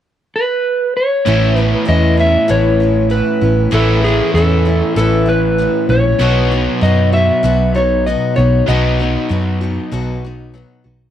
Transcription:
0.36 electric slide guitar B4
0.97 electric slide guitar C#5
1.26 picked electric bass A1, steel-string acoustic guitar A2 E3 B3 C#4 E4, overdriven electric guitar A3
1.56 steel-string acoustic guitar B3 C#4 E4, electric slide guitar B4
1.85 picked electric bass E2, steel-string acoustic guitar E3 B3 C#4 E4, electric slide guitar D#5
2.17 steel-string acoustic guitar B3 C#4 E4, electric slide guitar E5
2.48 picked electric bass A1, steel-string acoustic guitar A2 E3 B3 C#4 E4, electric slide guitar C#5
2.80 steel-string acoustic guitar B3 C#4 E4
3.10 steel-string acoustic guitar E3 B3 C#4 E4, electric slide guitar B4
3.41 picked electric bass A1, steel-string acoustic guitar B3 C#4 E4
3.71 picked electric bass A1, steel-string acoustic guitar A2 E3 B3 C#4 E4, overdriven electric guitar A3, electric slide guitar A4
4.04 steel-string acoustic guitar B3 C#4 E4, electric slide guitar G#4
4.34 picked electric bass E2, steel-string acoustic guitar E3 B3 C#4 E4, electric slide guitar A4
4.65 steel-string acoustic guitar B3 C#4 E4
4.96 picked electric bass A1, steel-string acoustic guitar A2 E3 B3 C#4 E4, electric slide guitar A4
5.26 steel-string acoustic guitar B3 C#4 E4, electric slide guitar B4
5.58 steel-string acoustic guitar E3 B3 C#4 E4
5.89 picked electric bass A#1, steel-string acoustic guitar B3 C#4 E4, electric slide guitar C#5
6.19 picked electric bass B1, steel-string acoustic guitar B2 F#3 B3 D#4 F#4
6.51 steel-string acoustic guitar B3 D#4 F#4
6.81 picked electric bass F#2, steel-string acoustic guitar F#3 B3 D#4, electric slide guitar D#5
6.85 steel-string acoustic guitar F#4
7.13 steel-string acoustic guitar B3 F#4, electric slide guitar E5
7.43 picked electric bass B1, steel-string acoustic guitar B2 F#3 B3 F#4
7.75 steel-string acoustic guitar B3 D#4 F#4, electric slide guitar C#5
8.06 steel-string acoustic guitar F#3 B3 D#4 F#4, electric slide guitar D#5
8.36 picked electric bass B1, steel-string acoustic guitar B3 D#4 F#4, electric slide guitar C#5
8.68 picked electric bass B1, steel-string acoustic guitar B2 F#3 B3 D#4 F#4, electric slide guitar D#5
8.99 steel-string acoustic guitar B3 D#4 F#4
9.29 picked electric bass F#2, steel-string acoustic guitar F#3 B3 D#4 F#4
9.61 steel-string acoustic guitar B3 D#4 F#4
9.92 picked electric bass B1, steel-string acoustic guitar B2 F#3 B3 D#4 F#4
10.25 steel-string acoustic guitar B3 D#4 F#4
10.54 steel-string acoustic guitar F#3 B3 D#4 F#4
10.84 picked electric bass B1, steel-string acoustic guitar B3 D#4 F#4

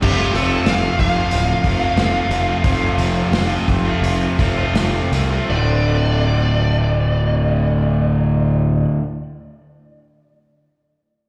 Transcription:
0.02 fingered electric bass F1, overdriven electric guitar F2 C3 F3 A3 C4 F4, lead electric guitar G4, kick, crash
0.19 snare
0.34 fingered electric bass F1, overdriven electric guitar F3 A3 C4 F4, lead electric guitar A4, open hi-hat
0.66 fingered electric bass F1, overdriven electric guitar F2 C3 F3 A3 C4 F4, lead electric guitar F5, snare, open hi-hat
0.82 overdriven electric guitar F3 A3 C4 F4
0.98 fingered electric bass F1, overdriven electric guitar C3 F3 A3 C4 F4, lead electric guitar F5, muted overdriven electric guitar stroke, kick, open hi-hat
1.02 overdriven electric guitar F2
1.15 overdriven electric guitar F3 A3 C4 F4
1.30 fingered electric bass D1, open hi-hat
1.64 fingered electric bass F1, overdriven electric guitar F3 A3 C4 F4, kick, open hi-hat
1.80 overdriven electric guitar F3 A3 C4 F4
1.96 fingered electric bass F1, overdriven electric guitar F2 C3 F3 A3 C4 F4, snare, open hi-hat
2.13 overdriven electric guitar F3 A3 C4 F4
2.29 fingered electric bass F1, overdriven electric guitar F3 A3 C4, open hi-hat
2.34 overdriven electric guitar F4
2.46 overdriven electric guitar F3 A3 C4 F4
2.63 fingered electric bass F1, overdriven electric guitar F2 C3 F3 A3 C4 F4, kick, open hi-hat
2.98 fingered electric bass F1, overdriven electric guitar F3 A3 C4, open hi-hat
3.02 overdriven electric guitar F4
3.31 fingered electric bass F1, overdriven electric guitar F2 C3 F3 A3 C4 F4, snare, open hi-hat
3.49 overdriven electric guitar F3 A3 C4 F4
3.66 fingered electric bass F1, overdriven electric guitar F2 C3 F3 A3 C4 F4, muted overdriven electric guitar stroke, kick, open hi-hat
3.85 overdriven electric guitar F3 A3 C4 F4
4.02 fingered electric bass F1, open hi-hat
4.38 fingered electric bass F1, overdriven electric guitar F3 A3 C4 F4, kick, open hi-hat
4.57 overdriven electric guitar F3 A3 C4 F4
4.74 fingered electric bass F1, overdriven electric guitar F2 C3 F3 A3 C4, snare, open hi-hat
4.78 overdriven electric guitar F4
4.93 overdriven electric guitar F3 A3 C4 F4
5.12 fingered electric bass C2, overdriven electric guitar F3 A3 C4 F4, open hi-hat
5.30 overdriven electric guitar F3 A3 C4 F4
5.49 fingered electric bass D1, overdriven electric guitar D2 A2 A3 C4 F4, lead electric guitar D5
5.53 overdriven electric guitar D3

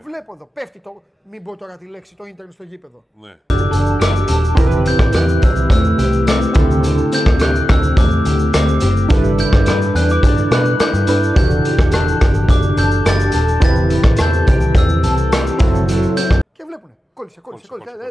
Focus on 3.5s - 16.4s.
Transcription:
Already playing: picked electric bass F#1, clean electric guitar E3 D4 G4 A4, synth keys D4 F#4 G4 A4, glockenspiel D6
3.58 shaker
3.71 picked electric bass F#1, clean electric guitar A4, closed hi-hat, tambourine, shaker
3.86 shaker
4.00 picked electric bass F#1, clean electric guitar G4, glockenspiel D6, cross-stick, closed hi-hat, tambourine, shaker
4.16 shaker
4.28 picked electric bass D#1, clean electric guitar A4, closed hi-hat, tambourine, shaker
4.44 shaker
4.55 clean electric guitar E3, synth keys C4 E4 G4, kick, closed hi-hat, shaker
4.60 synth keys A#4
4.67 synth keys B4
4.71 shaker
4.85 clean electric guitar C4, glockenspiel G6, closed hi-hat, shaker
4.99 picked electric bass A1, kick, cross-stick, shaker
5.12 picked electric bass E2, clean electric guitar G4, glockenspiel F#6, cross-stick, closed hi-hat, tambourine, shaker
5.29 shaker
5.42 picked electric bass C2, clean electric guitar C4, glockenspiel E6, kick, closed hi-hat, tambourine, shaker
5.56 shaker
5.70 picked electric bass E2, clean electric guitar A3, glockenspiel E6, kick, closed hi-hat, tambourine, shaker
5.84 shaker
5.99 picked electric bass C2, clean electric guitar G4, closed hi-hat, tambourine, shaker
6.13 shaker
6.27 clean electric guitar C4, glockenspiel D6, cross-stick, closed hi-hat, tambourine, shaker
6.42 shaker
6.53 picked electric bass D2, clean electric guitar D3, synth keys C4 E4 G4, kick, closed hi-hat, tambourine, shaker
6.59 synth keys A4
6.71 shaker
6.83 clean electric guitar D3, closed hi-hat, tambourine, shaker
6.98 shaker
7.12 clean electric guitar C4, glockenspiel G6, closed hi-hat, tambourine, shaker
7.26 picked electric bass D2, kick, cross-stick, shaker
7.39 clean electric guitar G4, glockenspiel F#6, cross-stick, closed hi-hat, tambourine, shaker
7.56 shaker
7.69 picked electric bass D2, clean electric guitar C4, glockenspiel E6, kick, cross-stick, closed hi-hat, tambourine, shaker
7.83 shaker
7.97 picked electric bass E2, clean electric guitar A3, glockenspiel D6, kick, closed hi-hat, tambourine, shaker
8.11 shaker
8.25 picked electric bass D2, clean electric guitar G4, closed hi-hat, tambourine, shaker
8.39 shaker
8.54 picked electric bass D2, clean electric guitar C4, glockenspiel D6, cross-stick, closed hi-hat, tambourine, shaker
8.68 shaker
8.80 picked electric bass F#1, clean electric guitar G4, closed hi-hat, tambourine, shaker
8.97 shaker
9.09 picked electric bass G1, clean electric guitar G3, synth keys D4 E4 A4, kick, closed hi-hat, tambourine, shaker
9.14 synth keys B4
9.24 shaker
9.38 clean electric guitar E4, glockenspiel G6, closed hi-hat, tambourine, shaker
9.53 picked electric bass G1, kick, cross-stick, shaker
9.66 picked electric bass G2, clean electric guitar B4, cross-stick, closed hi-hat, tambourine, shaker
9.82 shaker
9.95 picked electric bass E2, clean electric guitar D4, glockenspiel F#6, closed hi-hat, tambourine, shaker
10.09 clean electric guitar E4, glockenspiel D6, shaker
10.23 picked electric bass G2, clean electric guitar D4, kick, closed hi-hat, tambourine, shaker
10.37 shaker
10.51 picked electric bass B2, clean electric guitar B4, glockenspiel F#6, cross-stick, closed hi-hat, tambourine, shaker
10.65 shaker
10.80 clean electric guitar E4, glockenspiel G6, muted picked electric bass stroke, cross-stick, closed hi-hat, tambourine, shaker
10.94 picked electric bass G2, shaker
11.07 picked electric bass G2, synth keys D4 E4 A4 B4, clean electric guitar B4, closed hi-hat, tambourine, shaker
11.23 shaker
11.34 picked electric bass E1, clean electric guitar E3, synth keys D4 F#4 G4, glockenspiel G6, kick, closed hi-hat, shaker
11.39 synth keys A4
11.51 shaker
11.65 clean electric guitar G4, closed hi-hat, shaker
11.79 picked electric bass E1, kick, cross-stick, shaker
11.92 clean electric guitar A4, glockenspiel F#6, cross-stick, closed hi-hat, tambourine, shaker
12.08 shaker
12.21 picked electric bass G1, clean electric guitar G4, kick, cross-stick, closed hi-hat, tambourine, shaker
12.34 shaker
12.49 picked electric bass F#1, clean electric guitar D4, glockenspiel D6, kick, closed hi-hat, tambourine, shaker
12.62 shaker
12.77 picked electric bass F#1, clean electric guitar A4, glockenspiel G6, closed hi-hat, tambourine, shaker
12.91 shaker
13.05 picked electric bass F#1, clean electric guitar G4, glockenspiel A6, cross-stick, closed hi-hat, tambourine, shaker
13.20 shaker
13.32 picked electric bass D#1, clean electric guitar A4, closed hi-hat, tambourine, shaker
13.48 shaker
13.60 picked electric bass E1, clean electric guitar E3, synth keys C4 E4 G4, kick, closed hi-hat, tambourine, shaker
13.65 synth keys B4, glockenspiel A6
13.75 shaker
13.90 clean electric guitar G4, closed hi-hat, shaker
14.04 picked electric bass A1, kick, cross-stick, shaker
14.17 picked electric bass E2, clean electric guitar A4, cross-stick, closed hi-hat, tambourine, shaker
14.22 glockenspiel G6
14.34 shaker
14.47 picked electric bass C2, clean electric guitar G4, kick, closed hi-hat, tambourine, shaker
14.61 shaker
14.75 picked electric bass E2, clean electric guitar C4, glockenspiel E6, kick, closed hi-hat, tambourine, shaker
14.89 shaker
15.03 picked electric bass C2, clean electric guitar A4, closed hi-hat, tambourine, shaker
15.18 shaker
15.32 clean electric guitar G4, cross-stick, closed hi-hat, tambourine, shaker
15.47 shaker
15.58 picked electric bass F#1, clean electric guitar F#3, synth keys C4 E4 F#4, kick, closed hi-hat, tambourine, shaker
15.63 synth keys A4
15.75 shaker
15.88 clean electric guitar F#3, closed hi-hat, tambourine, shaker
16.03 shaker
16.17 clean electric guitar E4, glockenspiel G6, closed hi-hat, tambourine, shaker
16.31 picked electric bass F#1, kick, cross-stick, shaker

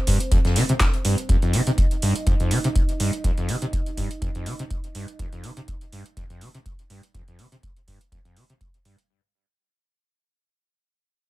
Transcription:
Already playing: analog synth pad C5
0.07 acid bass G2, kick, closed hi-hat, open hi-hat
0.20 closed hi-hat
0.31 acid bass F2, kick, closed hi-hat
0.45 acid bass F2, snare, closed hi-hat
0.56 acid bass C3, snare, closed hi-hat, open hi-hat
0.69 acid bass C3, closed hi-hat
0.80 kick, snare, clap, closed hi-hat
0.94 closed hi-hat
1.05 acid bass G2, closed hi-hat, open hi-hat
1.18 closed hi-hat
1.29 acid bass F2, analog synth pad D#5, kick, closed hi-hat
1.42 acid bass F2, closed hi-hat
1.53 acid bass C3, open hi-hat
1.67 acid bass C3, closed hi-hat
1.78 kick, closed hi-hat
1.91 closed hi-hat
2.02 acid bass G2, open hi-hat
2.16 closed hi-hat
2.27 acid bass F2, kick, closed hi-hat
2.40 acid bass F2, closed hi-hat
2.51 acid bass C3, open hi-hat
2.64 acid bass C3, closed hi-hat
2.75 kick, closed hi-hat
2.89 closed hi-hat
3.00 acid bass G2, open hi-hat
3.13 closed hi-hat
3.24 acid bass F2, kick, closed hi-hat
3.38 acid bass F2, closed hi-hat
3.49 acid bass C3, open hi-hat
3.62 acid bass C3, closed hi-hat
3.73 kick, closed hi-hat
3.86 closed hi-hat
3.97 acid bass G2, kick, open hi-hat
4.11 closed hi-hat
4.22 acid bass F2, kick, closed hi-hat
4.35 acid bass F2, closed hi-hat
4.46 acid bass C3, open hi-hat
4.59 acid bass C3, closed hi-hat
4.70 kick, closed hi-hat
4.84 closed hi-hat
4.95 acid bass G2, open hi-hat
5.08 closed hi-hat
5.19 acid bass F2, kick, closed hi-hat
5.33 acid bass F2, closed hi-hat
5.44 acid bass C3, open hi-hat
5.57 acid bass C3, closed hi-hat
5.68 kick, closed hi-hat
5.81 closed hi-hat
5.92 acid bass G2, open hi-hat
6.06 closed hi-hat
6.17 acid bass F2, kick, closed hi-hat
6.30 acid bass F2, closed hi-hat
6.41 acid bass C3, open hi-hat
6.54 acid bass C3, closed hi-hat
6.66 kick, closed hi-hat
6.79 closed hi-hat
6.90 acid bass G2, open hi-hat
7.03 closed hi-hat
7.14 acid bass F2, kick, closed hi-hat
7.28 acid bass F2, closed hi-hat
7.39 acid bass C3, open hi-hat
7.52 acid bass C3, closed hi-hat
7.63 kick, closed hi-hat
7.77 closed hi-hat
7.88 acid bass G2, kick, open hi-hat
8.01 closed hi-hat
8.12 acid bass F2, kick, closed hi-hat
8.25 acid bass F2, closed hi-hat
8.36 acid bass C3, open hi-hat
8.50 acid bass C3, closed hi-hat
8.61 kick, closed hi-hat
8.74 closed hi-hat
8.85 acid bass G2, open hi-hat
8.98 closed hi-hat

